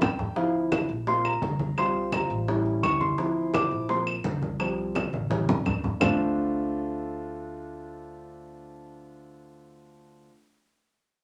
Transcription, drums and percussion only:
0.01 high bongo soft
0.01 low bongo medium
0.01 low conga medium
0.01 claves medium
0.19 high bongo soft
0.19 low conga medium
0.36 high bongo medium
0.36 high conga soft
0.54 high conga soft
0.72 high bongo medium
0.72 high conga medium
0.72 claves medium
0.90 high bongo soft
1.07 high bongo medium
1.07 high conga soft
1.25 high bongo soft
1.25 high conga soft
1.25 claves medium
1.42 high bongo soft
1.42 low bongo medium
1.42 high conga medium
1.59 high bongo soft
1.59 high conga medium
1.77 high bongo medium
1.77 high conga soft
1.77 claves medium
1.95 high conga soft
2.12 high bongo medium
2.12 high conga medium
2.12 claves medium
2.30 high bongo soft
2.30 high conga soft
2.48 high bongo medium
2.48 high conga soft
2.65 high bongo soft
2.65 high conga soft
2.83 high bongo soft
2.83 low bongo medium
2.83 high conga medium
2.83 claves medium
3.01 high bongo soft
3.01 high conga medium
3.18 high bongo medium
3.18 high conga soft
3.37 high conga soft
3.54 high bongo medium
3.54 high conga medium
3.54 claves medium
3.72 high bongo soft
3.89 high bongo medium
3.89 high conga soft
4.07 high bongo soft
4.07 high conga soft
4.07 claves medium
4.24 high bongo soft
4.24 low bongo medium
4.24 high conga medium
4.42 high bongo soft
4.42 high conga medium
4.60 high bongo medium
4.60 high conga soft
4.60 claves medium
4.78 high conga soft
4.95 high bongo medium
4.95 high conga medium
4.95 claves medium
5.13 high bongo soft
5.13 high conga medium
5.31 high bongo medium
5.31 high conga medium
5.48 high bongo soft
5.48 low conga medium
5.66 high bongo soft
5.66 low bongo medium
5.66 low conga medium
5.66 claves medium
5.84 high bongo soft
5.84 low conga medium
6.01 low bongo medium
6.01 low conga medium
6.01 claves medium

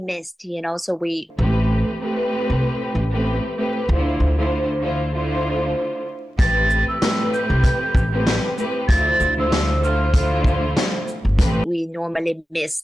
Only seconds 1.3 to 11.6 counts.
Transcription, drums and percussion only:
6.39 kick loud
6.39 closed hi-hat loud
6.70 shaker medium
7.02 snare loud
7.02 snare medium
7.02 closed hi-hat medium
7.34 shaker medium
7.63 kick loud
7.63 closed hi-hat medium
7.95 kick loud
7.95 shaker soft
8.27 snare loud
8.27 closed hi-hat medium
8.58 shaker medium
8.89 kick loud
8.89 closed hi-hat medium
9.20 shaker medium
9.52 snare loud
9.52 snare medium
9.52 closed hi-hat medium
9.84 shaker medium
10.14 kick loud
10.14 closed hi-hat medium
10.44 kick medium
10.44 shaker soft
10.77 snare loud
10.77 snare medium
10.77 closed hi-hat medium
11.08 shaker medium
11.39 kick loud
11.39 closed hi-hat medium

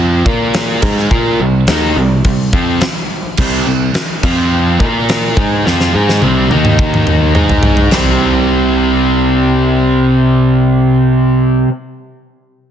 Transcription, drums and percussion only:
0.26 kick loud
0.54 snare loud
0.54 open hi-hat medium
0.82 kick loud
0.82 crash medium
0.98 snare soft
1.11 kick loud
1.67 snare loud
1.67 open hi-hat medium
2.24 kick loud
2.24 open hi-hat medium
2.53 kick loud
2.81 snare loud
2.81 open hi-hat medium
3.37 kick loud
3.37 crash loud
3.94 snare loud
3.94 open hi-hat medium
4.23 kick medium
4.23 crash medium
4.80 kick loud
5.09 snare loud
5.09 open hi-hat medium
5.37 kick loud
5.67 snare medium
5.80 snare medium
6.09 snare medium
6.22 high tom medium
6.51 high tom medium
6.65 mid tom medium
6.79 kick loud
6.94 mid tom medium
7.07 mid tom medium
7.35 mid tom loud
7.49 floor tom medium
7.63 floor tom loud
7.77 floor tom medium
7.91 snare loud
7.91 splash medium

